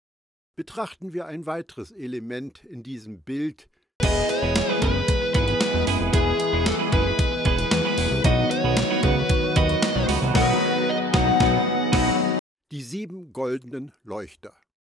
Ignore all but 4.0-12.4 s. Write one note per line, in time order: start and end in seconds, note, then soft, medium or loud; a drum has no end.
4.02 4.23 E1 loud
4.02 8.20 E3 medium
4.02 6.09 G#3 medium
4.02 8.20 G#3 medium
4.02 6.09 B3 medium
4.02 4.27 B3 medium
4.02 8.20 B3 medium
4.02 6.10 E4 medium
4.02 4.28 E4 medium
4.02 4.10 F#4 medium
4.02 8.20 G#4 medium
4.02 4.28 G#4 medium
4.02 4.28 B4 medium
4.02 4.30 D#5 loud
4.02 kick loud
4.02 closed hi-hat loud
4.02 crash medium
4.10 6.13 G#4 medium
4.29 4.73 C#5 medium
4.29 muted clean electric guitar stroke soft
4.29 closed hi-hat medium
4.42 4.62 E1 medium
4.42 4.55 B3 soft
4.42 4.55 E4 medium
4.42 4.55 G#4 medium
4.42 4.56 B4 medium
4.56 muted clean electric guitar stroke soft
4.56 snare loud
4.56 closed hi-hat medium
4.69 4.81 B3 medium
4.69 4.82 E4 medium
4.69 4.82 G#4 medium
4.69 4.82 B4 medium
4.82 5.02 F#1 medium
4.82 4.99 B3 medium
4.82 4.95 E4 medium
4.82 4.95 G#4 medium
4.82 5.33 B4 medium
4.82 4.95 B4 medium
4.82 kick medium
4.82 closed hi-hat medium
4.96 muted clean electric guitar stroke soft
5.08 muted clean electric guitar stroke soft
5.08 kick medium
5.08 closed hi-hat loud
5.22 muted clean electric guitar stroke soft
5.34 5.54 G#1 medium
5.34 5.48 B3 medium
5.34 5.48 E4 medium
5.34 5.47 G#4 medium
5.34 5.83 B4 medium
5.34 5.47 B4 medium
5.34 kick medium
5.34 closed hi-hat medium
5.48 5.60 B3 soft
5.48 5.61 E4 medium
5.48 5.61 G#4 medium
5.48 5.61 B4 medium
5.48 closed hi-hat soft
5.61 muted clean electric guitar stroke soft
5.61 snare loud
5.61 closed hi-hat medium
5.74 5.84 E1 medium
5.74 muted clean electric guitar stroke soft
5.87 5.97 F#1 medium
5.87 6.00 B3 medium
5.87 6.00 E4 medium
5.87 6.00 G#4 medium
5.87 5.99 B4 medium
5.87 open hi-hat medium
6.00 6.10 F1 medium
6.00 6.12 B3 soft
6.00 6.13 E4 medium
6.00 6.13 G#4 medium
6.00 6.14 B4 medium
6.13 6.33 E1 loud
6.13 8.20 G#3 medium
6.13 8.20 B3 medium
6.13 6.38 B3 medium
6.13 8.20 E4 medium
6.13 6.38 E4 medium
6.13 6.66 G#4 medium
6.13 6.38 G#4 medium
6.13 6.38 B4 medium
6.13 8.21 B4 medium
6.13 kick loud
6.13 closed hi-hat loud
6.39 muted clean electric guitar stroke soft
6.39 closed hi-hat medium
6.53 6.73 E1 medium
6.53 6.65 B3 medium
6.53 6.65 E4 medium
6.53 6.66 G#4 medium
6.53 6.66 B4 medium
6.66 6.74 A4 medium
6.66 snare loud
6.66 closed hi-hat loud
6.79 6.92 B3 medium
6.79 6.92 E4 medium
6.79 6.92 G#4 medium
6.79 6.93 B4 medium
6.92 7.12 F#1 medium
6.92 7.09 B3 medium
6.92 7.05 E4 medium
6.92 7.05 G#4 medium
6.92 7.71 B4 medium
6.92 7.04 B4 medium
6.92 kick medium
6.92 closed hi-hat medium
7.06 muted clean electric guitar stroke soft
7.19 muted clean electric guitar stroke soft
7.19 kick medium
7.19 closed hi-hat medium
7.32 muted clean electric guitar stroke soft
7.45 7.65 E1 loud
7.45 7.59 B3 medium
7.45 7.58 E4 medium
7.45 7.58 G#4 medium
7.45 7.57 B4 loud
7.45 kick medium
7.45 closed hi-hat medium
7.58 7.71 B3 soft
7.58 7.71 E4 soft
7.58 7.71 G#4 medium
7.58 7.71 B4 medium
7.58 closed hi-hat soft
7.71 7.81 E2 loud
7.71 8.21 B4 medium
7.71 muted clean electric guitar stroke soft
7.71 snare loud
7.71 closed hi-hat medium
7.85 7.96 B3 medium
7.85 7.97 E4 medium
7.85 7.97 G#4 medium
7.85 7.98 B4 medium
7.98 8.08 E1 medium
7.98 8.14 B3 medium
7.98 8.11 E4 medium
7.98 8.11 G#4 medium
7.98 8.10 B4 medium
7.98 open hi-hat medium
8.11 8.21 C2 medium
8.11 muted clean electric guitar stroke soft
8.24 8.44 B1 loud
8.24 12.39 D#3 medium
8.24 12.39 F#3 medium
8.24 10.31 F#3 medium
8.24 12.39 B3 medium
8.24 10.31 B3 medium
8.24 8.49 B3 medium
8.24 8.49 D#4 medium
8.24 10.31 D#4 medium
8.24 10.33 F#4 medium
8.24 8.49 F#4 medium
8.24 10.32 F#4 medium
8.24 8.49 B4 loud
8.24 8.51 D#5 loud
8.24 kick loud
8.24 closed hi-hat medium
8.51 9.00 C#5 loud
8.51 muted clean electric guitar stroke soft
8.51 closed hi-hat medium
8.64 8.83 B1 medium
8.64 8.77 B3 medium
8.64 8.77 D#4 medium
8.64 8.77 F#4 medium
8.64 8.78 B4 medium
8.77 snare loud
8.77 closed hi-hat loud
8.90 9.03 B3 medium
8.90 9.03 D#4 medium
8.90 9.04 F#4 medium
8.90 9.04 B4 medium
9.03 9.23 C#2 loud
9.03 9.20 B3 medium
9.03 9.17 D#4 medium
9.03 9.16 F#4 medium
9.03 9.58 B4 medium
9.03 9.16 B4 medium
9.03 kick medium
9.03 closed hi-hat medium
9.17 muted clean electric guitar stroke soft
9.29 muted clean electric guitar stroke soft
9.29 kick loud
9.29 closed hi-hat medium
9.43 muted clean electric guitar stroke soft
9.56 9.76 D#2 medium
9.56 9.70 B3 medium
9.56 9.69 D#4 medium
9.56 9.69 F#4 medium
9.56 9.68 B4 medium
9.56 10.05 D#5 medium
9.56 kick medium
9.56 closed hi-hat medium
9.69 9.81 B3 soft
9.69 9.82 D#4 medium
9.69 9.82 F#4 medium
9.69 9.82 B4 medium
9.69 closed hi-hat medium
9.83 muted clean electric guitar stroke soft
9.83 snare loud
9.83 closed hi-hat medium
9.96 10.05 B1 medium
9.96 muted clean electric guitar stroke medium
10.08 10.18 C#2 medium
10.08 10.21 B3 medium
10.08 10.21 D#4 medium
10.08 10.21 F#4 medium
10.08 10.20 B4 medium
10.08 open hi-hat medium
10.21 10.32 C2 medium
10.21 10.33 B3 medium
10.21 10.34 D#4 medium
10.21 10.34 F#4 medium
10.21 10.35 B4 medium
10.34 10.53 B1 loud
10.34 10.52 F#3 loud
10.34 10.53 B3 loud
10.34 10.53 D#4 loud
10.34 10.53 F#4 loud
10.34 10.54 F#4 loud
10.34 12.39 G#4 medium
10.34 10.53 B4 medium
10.34 10.90 B4 medium
10.34 kick loud
10.34 snare loud
10.34 crash medium
10.89 10.96 D#5 medium
11.13 11.32 B1 loud
11.13 11.31 F#3 loud
11.13 11.32 B3 loud
11.13 11.32 D#4 loud
11.13 11.32 F#4 loud
11.13 11.33 F#4 loud
11.13 11.32 B4 loud
11.13 12.15 F#5 loud
11.13 kick loud
11.13 snare loud
11.40 11.58 B1 loud
11.40 11.58 F#3 loud
11.40 11.58 B3 loud
11.40 11.58 D#4 medium
11.40 11.58 D#4 loud
11.40 11.59 F#4 loud
11.40 11.59 B4 loud
11.40 kick loud
11.40 snare loud
11.92 12.11 B1 loud
11.92 12.11 F#3 medium
11.92 12.11 B3 medium
11.92 12.11 B3 loud
11.92 12.11 D#4 loud
11.92 12.11 F#4 loud
11.92 12.10 B4 loud
11.92 kick loud
11.92 snare loud
11.92 crash medium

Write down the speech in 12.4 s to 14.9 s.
die sieben goldenen Leuchter.